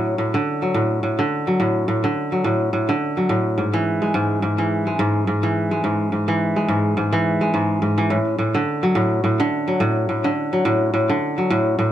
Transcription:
0.00 0.17 A2 medium
0.00 0.37 F#3 medium
0.18 0.37 A2 medium
0.34 0.80 D3 medium
0.62 1.22 F#3 medium
0.74 1.02 A2 medium
1.03 1.22 A2 medium
1.19 1.65 D3 medium
1.47 2.07 F#3 medium
1.60 1.87 A2 medium
1.88 2.07 A2 medium
2.04 2.49 D3 medium
2.32 2.92 F#3 medium
2.44 2.72 A2 medium
2.73 2.92 A2 medium
2.89 3.34 D3 medium
3.17 3.63 F#3 medium
3.29 3.63 A2 medium
3.58 4.13 G#2 medium
3.73 4.57 E3 medium
4.02 4.86 G#3 medium
4.14 4.41 G#2 medium
4.42 4.98 G#2 medium
4.58 5.42 E3 medium
4.87 5.70 G#3 medium
4.99 5.26 G#2 medium
5.27 5.83 G#2 medium
5.43 6.27 E3 medium
5.71 6.55 G#3 medium
5.84 6.11 G#2 medium
6.12 6.67 G#2 medium
6.28 7.11 E3 medium
6.56 7.40 G#3 medium
6.68 6.96 G#2 medium
6.97 7.53 G#2 medium
7.13 7.96 E3 medium
7.41 8.16 G#3 medium
7.54 7.81 G#2 medium
7.82 8.16 G#2 medium
7.98 8.16 E3 medium
8.10 8.37 A2 medium
8.38 8.58 A2 medium
8.54 9.00 D3 medium
8.83 9.43 F#3 medium
8.95 9.23 A2 loud
9.24 9.43 A2 medium
9.40 9.85 D3 loud
9.68 10.28 F#3 medium
9.80 10.08 A2 loud
10.09 10.28 A2 medium
10.24 10.70 D3 medium
10.53 11.13 F#3 medium
10.65 10.92 A2 loud
10.94 11.13 A2 medium
11.09 11.55 D3 medium
11.38 11.92 F#3 medium
11.50 11.77 A2 loud
11.79 11.92 A2 medium

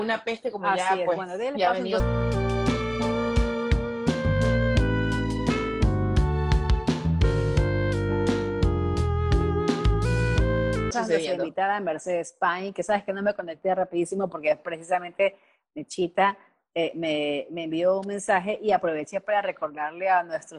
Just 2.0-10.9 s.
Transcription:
2.00 3.02 A#1 loud
2.00 2.82 A#3 medium
2.00 2.35 A#4 loud
2.00 2.83 C5 medium
2.00 2.84 D5 loud
2.00 4.38 D5 loud
2.00 2.82 A5 medium
2.00 4.38 D6 loud
2.32 2.70 G4 medium
2.32 closed hi-hat medium
2.32 muted conga soft
2.49 closed hi-hat medium
2.66 3.03 A4 medium
2.66 snare loud
2.66 closed hi-hat medium
2.66 high conga medium
3.00 3.32 A1 loud
3.00 4.15 A#3 medium
3.00 4.17 C5 medium
3.00 4.17 D5 medium
3.00 4.16 A5 medium
3.00 closed hi-hat medium
3.04 4.10 A#4 medium
3.36 kick medium
3.36 snare soft
3.36 closed hi-hat medium
3.36 muted conga soft
3.72 kick medium
3.72 closed hi-hat medium
3.72 muted conga soft
3.72 low conga medium
4.07 4.81 C5 medium
4.07 snare loud
4.07 closed hi-hat medium
4.07 high conga medium
4.25 4.42 G1 medium
4.25 high conga medium
4.41 4.72 A#1 medium
4.41 4.70 A#3 medium
4.41 4.71 A4 medium
4.41 4.71 C5 medium
4.41 4.72 D5 medium
4.41 snare soft
4.41 closed hi-hat medium
4.75 5.78 A1 medium
4.75 5.62 A3 medium
4.75 5.64 C4 loud
4.75 5.63 D#4 medium
4.75 5.63 G4 medium
4.75 5.80 B4 medium
4.75 5.80 B5 loud
4.75 kick loud
4.75 closed hi-hat loud
4.75 muted conga soft
4.79 5.22 B4 loud
5.12 closed hi-hat medium
5.12 muted conga soft
5.30 closed hi-hat soft
5.47 5.86 A4 medium
5.47 snare loud
5.47 closed hi-hat medium
5.47 high conga medium
5.80 6.12 G1 medium
5.80 6.17 G3 medium
5.80 6.16 A3 medium
5.80 6.17 D#4 medium
5.80 6.88 F#4 medium
5.80 6.18 C5 medium
5.80 kick medium
5.80 closed hi-hat medium
5.80 low conga medium
6.16 6.77 D2 loud
6.16 7.20 A4 medium
6.16 7.20 A5 loud
6.16 kick medium
6.16 closed hi-hat medium
6.16 muted conga soft
6.52 kick loud
6.52 closed hi-hat medium
6.52 muted conga medium
6.70 kick medium
6.87 snare loud
6.87 closed hi-hat medium
6.87 high conga medium
7.05 7.20 E2 medium
7.05 high conga medium
7.21 7.52 G#1 medium
7.21 7.50 D3 medium
7.21 7.51 D4 medium
7.21 7.51 F#4 medium
7.21 7.60 A#4 loud
7.21 7.52 C5 medium
7.21 kick loud
7.21 snare soft
7.21 open hi-hat medium
7.56 8.58 G1 loud
7.56 7.99 G3 medium
7.56 8.00 D4 medium
7.56 8.01 F4 medium
7.56 8.01 A#4 loud
7.56 7.95 C5 loud
7.56 kick loud
7.56 closed hi-hat medium
7.92 8.66 A#4 loud
7.92 closed hi-hat medium
8.08 8.52 G3 medium
8.08 8.53 D4 medium
8.08 8.53 F4 medium
8.08 8.54 A5 medium
8.27 snare loud
8.27 closed hi-hat medium
8.61 8.93 F1 medium
8.61 8.97 F3 medium
8.61 8.97 D4 medium
8.61 8.98 F4 medium
8.61 10.06 G#4 medium
8.61 8.98 A#4 medium
8.61 kick medium
8.61 closed hi-hat medium
8.97 9.58 E1 medium
8.97 closed hi-hat medium
9.31 10.18 E3 medium
9.31 10.18 D4 medium
9.31 10.19 F4 medium
9.31 9.40 G4 medium
9.31 kick medium
9.31 closed hi-hat medium
9.41 10.23 G#4 medium
9.68 snare loud
9.68 closed hi-hat medium
9.84 10.00 G#1 medium
9.84 kick medium
9.84 closed hi-hat soft
10.02 10.33 A#1 loud
10.02 10.42 B4 loud
10.02 open hi-hat medium
10.36 10.91 A1 loud
10.36 10.91 A3 medium
10.36 10.91 D#4 medium
10.36 10.91 G4 medium
10.36 10.91 C5 loud
10.36 kick loud
10.36 closed hi-hat loud
10.40 10.77 C5 loud
10.73 10.91 A4 medium
10.73 closed hi-hat medium

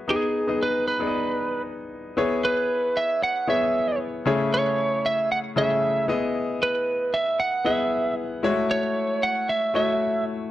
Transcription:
0.00 0.08 B3 medium
0.00 0.11 F#4 medium
0.00 0.08 G#4 medium
0.00 0.11 C#5 medium
0.00 0.11 E5 medium
0.08 0.36 B3 medium
0.08 0.37 D#4 medium
0.08 0.37 G#4 medium
0.08 0.63 G#4 medium
0.08 0.37 D#5 medium
0.47 0.85 B3 medium
0.47 0.85 D#4 medium
0.47 0.85 G#4 medium
0.47 0.86 D#5 medium
0.63 0.86 B4 loud
0.88 1.62 B4 medium
1.00 1.75 B3 medium
1.00 1.75 D#4 medium
1.00 1.75 G#4 medium
1.00 1.07 D5 medium
1.07 1.78 D#5 medium
2.17 2.92 B3 medium
2.17 2.92 E4 medium
2.17 2.92 G#4 medium
2.17 2.93 C#5 medium
2.45 2.98 B4 medium
2.97 3.23 E5 loud
3.23 3.49 F#5 loud
3.47 4.04 B3 medium
3.47 4.04 E4 medium
3.47 4.04 G#4 medium
3.47 4.04 C#5 medium
3.47 3.98 E5 medium
4.25 5.01 C#3 medium
4.25 5.01 A3 medium
4.25 5.01 E4 medium
4.25 5.01 G#4 medium
4.25 5.01 C#5 loud
4.54 5.07 C#5 medium
5.06 5.29 E5 loud
5.32 5.39 F#5 loud
5.56 6.08 C#3 medium
5.56 6.09 A3 medium
5.56 6.07 E4 medium
5.56 6.08 G#4 medium
5.56 6.09 C#5 medium
5.56 6.06 E5 medium
6.08 6.92 B3 medium
6.08 6.92 E4 medium
6.08 6.92 G#4 medium
6.08 6.93 D#5 medium
6.63 7.16 B4 medium
7.14 7.40 E5 loud
7.40 7.66 F#5 loud
7.64 8.21 B3 medium
7.64 8.21 E4 medium
7.64 8.22 G#4 medium
7.64 8.14 E5 medium
7.64 8.22 F#5 medium
8.43 8.50 G#3 medium
8.43 9.18 E4 medium
8.43 9.19 F#4 medium
8.43 9.19 C#5 loud
8.49 9.21 A3 medium
8.71 9.24 C#5 medium
9.23 9.49 F#5 loud
9.49 9.75 E5 loud
9.74 10.30 A3 medium
9.74 10.30 E4 medium
9.74 10.31 F#4 medium
9.74 10.31 C#5 medium
9.74 10.24 E5 medium

